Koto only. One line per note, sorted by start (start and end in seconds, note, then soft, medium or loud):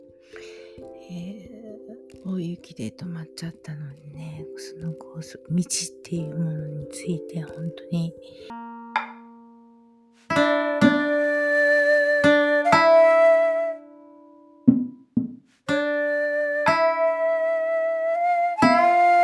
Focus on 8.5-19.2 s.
8.50 10.81 A#3 medium
10.30 12.56 E4 soft
10.36 10.81 D4 medium
10.81 12.23 D4 medium
12.24 14.66 D4 medium
12.72 14.99 E4 medium
15.69 18.11 D4 medium
16.67 18.62 E4 medium
18.62 18.79 E4 medium
18.79 19.23 F4 medium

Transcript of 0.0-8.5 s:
えー、大雪で止まっちゃったのにね、そのコース、道っていうものについて本当に、